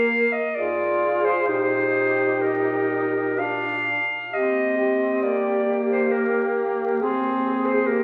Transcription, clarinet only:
0.00 0.34 F5 medium
0.32 0.57 D#5 soft
0.56 1.26 D5 medium
1.25 1.47 C5 medium
1.48 2.43 C5 medium
2.41 3.41 A#4 soft
3.39 4.35 F5 medium
4.33 5.22 D#5 soft
5.22 5.74 D5 soft
5.91 6.13 C5 soft
6.12 6.73 A#4 soft
7.00 7.67 G#4 soft
7.66 7.88 C5 soft
7.86 8.04 A#4 medium

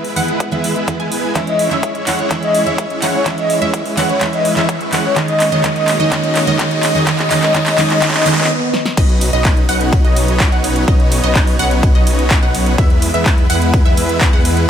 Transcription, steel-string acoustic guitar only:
0.16 0.27 E3 medium
0.16 0.27 G#3 medium
0.16 0.28 B3 medium
0.16 0.28 E4 medium
0.51 0.70 E3 loud
0.51 0.70 G#3 medium
0.51 0.70 B3 medium
0.51 0.70 E4 loud
0.87 1.05 E3 medium
0.87 1.06 G#3 medium
0.87 1.06 B3 medium
0.87 1.06 E4 loud
1.35 1.68 E3 medium
1.35 1.68 G#3 medium
1.35 1.68 C#4 medium
1.35 1.69 E4 loud
1.71 1.89 E3 medium
1.71 1.89 G#3 medium
1.71 1.89 C#4 medium
1.71 1.89 E4 medium
2.06 2.18 E3 medium
2.06 2.18 G#3 medium
2.06 2.18 C#4 medium
2.06 2.18 E4 medium
2.30 2.63 E3 medium
2.30 2.63 G#3 medium
2.30 2.64 C#4 medium
2.30 2.64 E4 loud
2.66 2.84 E3 medium
2.66 2.84 G#3 medium
2.66 2.84 C#4 medium
2.66 2.85 E4 medium
3.02 3.13 E3 medium
3.02 3.13 G#3 medium
3.02 3.13 C#4 medium
3.02 3.14 E4 medium
3.25 3.59 E3 medium
3.25 3.59 G#3 medium
3.25 3.59 C#4 medium
3.25 3.59 E4 medium
3.61 3.79 E3 medium
3.61 3.79 G#3 medium
3.61 3.80 C#4 medium
3.61 3.80 E4 medium
3.97 4.08 E3 medium
3.97 4.08 G#3 medium
3.97 4.09 C#4 medium
3.97 4.09 E4 medium
4.21 4.54 E3 medium
4.21 4.54 G#3 medium
4.21 4.54 C#4 medium
4.21 4.54 E4 loud
4.56 4.74 E3 medium
4.56 4.75 G#3 medium
4.56 4.75 C#4 medium
4.56 4.75 E4 medium
4.92 5.03 E3 medium
4.92 5.04 G#3 medium
4.92 5.04 C#4 medium
4.92 5.04 E4 medium
5.16 5.49 D#3 medium
5.16 5.49 G#3 medium
5.16 5.49 C#4 medium
5.16 5.50 D#4 loud
5.51 5.62 D#3 medium
5.51 5.62 G#3 medium
5.51 5.62 C#4 medium
5.51 5.62 D#4 medium
5.63 5.97 D#3 loud
5.63 5.97 G#3 medium
5.63 5.97 C#4 medium
5.63 5.97 D#4 loud
5.99 6.09 D#3 medium
5.99 6.10 G#3 medium
5.99 6.10 C#4 medium
5.99 6.10 D#4 medium
6.11 6.44 D#3 loud
6.11 6.44 G#3 medium
6.11 6.45 C#4 medium
6.11 6.45 D#4 loud
6.47 6.57 D#3 medium
6.47 6.57 G#3 medium
6.47 6.57 C#4 medium
6.47 6.58 D#4 medium
6.59 6.92 D#3 medium
6.59 6.92 G#3 medium
6.59 6.92 C#4 medium
6.59 6.92 D#4 loud
6.94 7.05 D#3 medium
6.94 7.05 G#3 medium
6.94 7.05 C#4 medium
6.94 7.05 D#4 loud
7.06 7.29 D#3 loud
7.06 7.29 G#3 medium
7.06 7.29 C#4 medium
7.06 7.29 D#4 loud
7.30 7.52 D#3 medium
7.30 7.53 G#3 medium
7.30 7.53 C#4 medium
7.30 7.53 D#4 loud
7.54 7.76 D#3 medium
7.54 7.76 G#3 medium
7.54 7.77 C#4 medium
7.54 7.77 D#4 loud
7.78 8.00 D#3 loud
7.78 8.00 G#3 medium
7.78 8.00 C#4 medium
7.78 8.01 D#4 loud
8.01 8.24 D#3 loud
8.01 8.24 G#3 medium
8.01 8.24 C#4 medium
8.01 8.24 D#4 loud
8.25 8.48 D#3 loud
8.25 8.48 G#3 medium
8.25 8.48 C#4 medium
8.25 8.48 D#4 loud

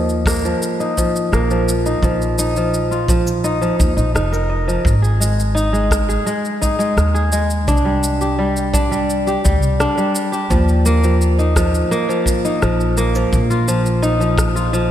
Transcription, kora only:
0.00 0.44 F3 medium
0.00 0.26 A#3 medium
0.00 0.80 D#4 medium
0.26 1.32 A#3 medium
0.45 0.96 F3 medium
0.80 1.86 D#4 medium
0.98 1.50 F3 medium
1.33 3.26 A#3 medium
1.51 2.03 F3 medium
1.86 2.38 D#4 medium
2.04 2.56 F3 medium
2.39 3.44 D#4 medium
2.57 3.08 F3 medium
2.91 4.42 F4 medium
3.09 3.60 F3 medium
3.44 3.79 D#4 medium
3.61 4.66 F3 medium
3.79 3.96 D#4 medium
3.97 4.14 D#4 medium
4.15 5.54 D#4 medium
4.32 5.60 A#4 medium
4.50 5.57 D#5 medium
4.68 4.91 F3 medium
5.02 6.08 G#4 medium
5.20 5.72 G#3 medium
5.55 6.61 D#4 medium
5.73 6.25 G#3 medium
6.09 7.14 G#4 medium
6.26 6.77 G#3 medium
6.61 7.74 D#4 medium
6.79 7.31 G#3 medium
7.14 7.91 G#4 medium
7.33 7.73 G#3 medium
7.68 8.73 D4 medium
7.85 8.37 G3 medium
8.21 9.27 G4 medium
8.39 8.90 G3 medium
8.73 9.80 D4 medium
8.91 9.43 G3 medium
9.27 10.32 G4 medium
9.44 9.96 G3 medium
9.80 11.45 D4 loud
9.97 10.55 G3 medium
10.32 11.73 G4 medium
10.50 11.03 F3 medium
10.86 11.91 A#3 loud
11.04 11.55 F3 medium
11.39 12.44 D#4 medium
11.56 12.08 F3 medium
11.91 12.97 A#3 loud
12.09 12.61 F3 medium
12.45 14.02 D#4 medium
12.62 13.14 F3 medium
12.98 14.90 A#3 loud
13.16 13.38 F3 medium
13.50 14.55 F4 medium
13.68 14.19 F3 medium
14.02 14.90 D#4 loud
14.20 14.72 F3 medium
14.55 14.90 F4 medium
14.73 14.90 F3 medium

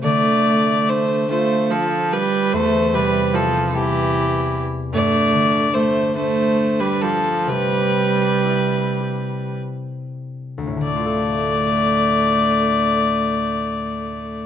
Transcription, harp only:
0.00 2.58 D3 medium
0.00 0.99 E4 medium
0.46 3.79 A3 soft
0.89 3.68 D4 medium
1.31 2.59 F4 medium
2.53 4.98 E2 medium
2.94 4.98 C3 medium
3.33 5.94 E4 medium
3.74 4.98 G3 medium
4.92 7.51 G2 medium
5.33 7.51 D3 medium
5.74 9.07 A3 medium
6.15 8.95 D4 medium
7.46 10.86 C3 medium
7.94 10.86 G3 soft
8.45 11.02 E4 medium
9.00 11.36 G4 medium
10.58 14.46 D2 soft
10.67 14.46 A2 soft
10.77 14.46 D3 soft
10.87 14.46 A3 soft
10.96 14.46 F4 soft
11.06 14.46 A4 medium

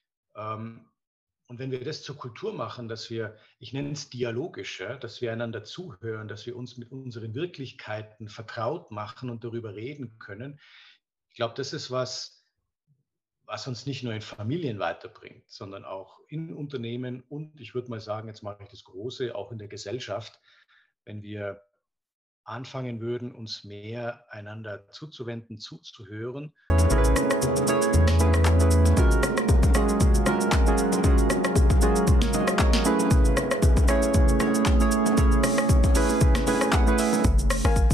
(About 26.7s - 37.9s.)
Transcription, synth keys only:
26.70 26.90 A3 medium
26.70 26.91 C#4 medium
26.70 26.91 E4 medium
26.70 26.91 G#4 medium
26.70 26.98 B4 medium
26.70 27.69 C#5 loud
26.90 27.53 A3 medium
26.90 27.54 C#4 medium
26.90 27.54 E4 medium
26.90 27.54 G#4 medium
26.90 26.98 A#4 medium
26.98 27.57 B4 medium
27.68 28.10 A3 medium
27.68 28.10 C#4 medium
27.68 28.11 E4 medium
27.68 28.11 G#4 medium
27.68 28.11 C#5 medium
28.20 28.51 A3 medium
28.20 28.51 C#4 medium
28.20 28.51 E4 medium
28.20 28.52 G#4 medium
28.20 28.52 B4 loud
28.60 28.90 A3 medium
28.60 28.90 C#4 medium
28.60 28.91 E4 medium
28.60 28.91 G#4 medium
28.60 28.91 B4 medium
28.97 29.60 G#3 medium
28.97 29.61 C#4 medium
28.97 29.61 F4 medium
28.97 29.61 F#4 medium
28.97 29.61 A#4 medium
29.75 30.17 G#3 medium
29.75 30.17 C#4 medium
29.75 30.18 F4 medium
29.75 30.18 F#4 medium
29.75 30.18 G#4 medium
30.27 30.58 G#3 medium
30.27 30.58 C#4 medium
30.27 30.58 F4 medium
30.27 30.59 F#4 medium
30.27 30.59 A#4 loud
30.67 30.97 G#3 medium
30.67 30.97 C#4 medium
30.67 30.98 F4 medium
30.67 30.98 F#4 medium
30.67 30.98 G#4 medium
31.04 31.67 G#3 medium
31.04 31.67 C#4 medium
31.04 31.68 F4 medium
31.04 31.68 F#4 medium
31.04 31.68 G#4 medium
31.82 32.24 G#3 medium
31.82 32.24 C#4 medium
31.82 32.08 F4 medium
31.82 32.08 F#4 medium
31.82 32.08 G#4 medium
32.23 32.34 A#4 medium
32.23 32.33 C#5 medium
32.34 32.58 D#5 medium
32.60 32.73 A#4 medium
32.60 32.73 C#5 medium
32.74 32.99 F#4 medium
32.74 32.98 A#4 medium
32.85 33.68 A3 medium
32.85 33.69 C#4 medium
32.85 33.69 E4 medium
32.85 33.69 G#4 medium
32.85 33.69 B4 loud
33.89 34.31 A3 medium
33.89 34.31 C#4 medium
33.89 34.31 E4 medium
33.89 34.31 G#4 medium
33.89 34.32 C#5 medium
34.40 34.72 A3 medium
34.40 34.72 C#4 medium
34.40 34.72 E4 medium
34.40 34.72 G#4 medium
34.40 34.72 C#5 medium
34.80 35.11 A3 medium
34.80 35.11 C#4 medium
34.80 35.11 E4 medium
34.80 35.11 G#4 medium
34.80 35.11 C#5 medium
35.18 35.81 A3 medium
35.18 35.81 C#4 medium
35.18 35.81 E4 medium
35.18 35.81 G#4 medium
35.18 35.82 C#5 medium
35.95 36.38 A3 medium
35.95 36.38 C#4 medium
35.95 36.38 E4 medium
35.95 36.38 G#4 medium
35.95 36.38 B4 medium
36.47 36.78 A3 medium
36.47 36.79 C#4 medium
36.47 36.79 E4 medium
36.47 36.79 G#4 medium
36.47 36.79 B4 medium
36.47 36.71 G#5 medium
36.73 36.97 F#5 medium
36.87 37.17 A3 medium
36.87 37.18 C#4 medium
36.87 37.18 E4 medium
36.87 37.18 G#4 medium
36.87 37.18 B4 medium
36.99 37.23 E5 medium

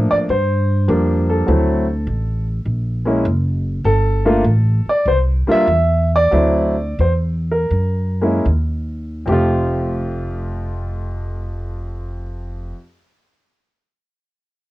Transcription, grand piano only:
0.00 0.25 F3 medium
0.00 0.25 A3 medium
0.00 0.26 A#3 medium
0.00 0.26 D4 medium
0.00 0.13 A4 medium
0.11 0.16 D5 medium
0.30 1.33 C5 medium
0.88 1.48 F3 medium
0.88 1.48 G3 soft
0.88 1.48 A#3 soft
0.88 1.49 D4 medium
1.30 2.44 A4 medium
1.47 1.84 F#3 medium
1.47 1.85 A3 medium
1.47 1.85 C4 medium
1.47 1.85 E4 medium
3.05 3.23 G#3 medium
3.05 3.23 A#3 medium
3.05 3.24 C#4 medium
3.05 3.24 E4 medium
3.85 4.89 A4 medium
4.25 4.43 A3 medium
4.25 4.43 A#3 medium
4.25 4.43 D4 medium
4.25 4.43 F4 medium
4.90 5.08 D5 medium
5.08 5.17 C5 medium
5.47 5.65 G3 medium
5.47 5.66 A#3 medium
5.47 5.66 D4 medium
5.47 5.66 F4 medium
5.51 6.09 E5 medium
6.16 7.04 D5 loud
6.31 6.73 F#3 medium
6.31 6.74 A3 soft
6.31 6.74 C4 medium
6.31 6.74 E4 medium
7.01 7.11 C5 medium
7.52 8.44 A#4 medium
8.22 8.44 G#3 medium
8.22 8.44 A#3 medium
8.22 8.44 C#4 soft
8.22 8.45 E4 medium
9.26 12.73 F2 medium
9.26 12.75 F3 medium
9.26 12.76 A3 soft
9.26 12.76 G4 medium
9.32 12.75 F4 medium

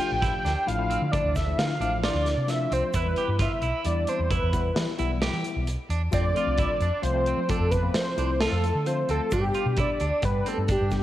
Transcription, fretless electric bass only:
0.12 0.30 A1 medium
0.45 0.54 D2 medium
0.68 0.96 A1 medium
1.02 1.21 D3 medium
1.24 1.53 D2 medium
1.58 1.77 D3 medium
1.80 2.09 A1 medium
2.14 2.33 D2 medium
2.37 2.66 C3 medium
2.71 2.81 C2 medium
2.94 3.13 E2 medium
3.28 3.47 G2 medium
3.62 3.72 B1 medium
3.85 4.04 E2 medium
4.19 4.38 E2 medium
4.42 4.71 E2 medium
4.76 4.86 E3 medium
4.99 5.28 B1 medium
5.33 5.43 E3 medium
5.56 5.75 B1 medium
5.89 6.09 E2 medium
6.13 6.32 F2 medium
6.46 6.66 C2 medium
6.80 6.90 F2 medium
7.03 7.32 C2 loud
7.37 7.57 F3 medium
7.59 7.88 F2 medium
7.95 8.14 F3 medium
8.17 8.46 C2 medium
8.52 8.71 F2 medium
8.75 9.03 D3 medium
9.09 9.18 D2 medium
9.32 9.51 G2 medium
9.66 9.85 B2 medium
10.01 10.10 D2 medium
10.23 10.42 G2 medium
10.58 10.77 G2 medium
10.81 11.03 G2 medium

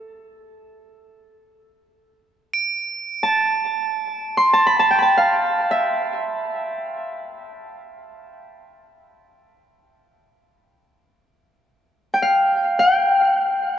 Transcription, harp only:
0.00 1.30 A4 medium
3.23 4.53 A5 medium
4.37 4.73 C6 medium
4.53 4.79 A5 medium
4.67 4.98 B5 medium
4.79 5.02 A5 medium
4.91 6.46 G5 medium
4.98 6.47 A5 medium
4.98 6.34 B5 medium
5.17 5.77 F5 medium
5.71 9.26 E5 medium
12.14 12.79 G5 medium
12.22 13.78 F5 medium
12.79 13.78 G5 medium

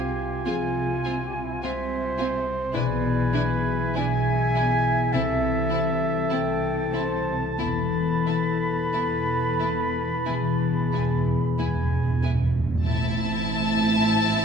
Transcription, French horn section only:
0.45 0.92 F3 medium
0.45 0.93 G#4 medium
2.73 3.92 E3 medium
2.73 3.91 G#4 medium
3.96 5.10 E3 medium
3.96 5.10 G#4 medium
5.13 7.55 E3 medium
5.13 7.57 A4 medium
7.58 10.10 E3 medium
7.58 10.10 A4 medium
10.27 12.48 E3 medium
10.27 12.52 G#4 medium

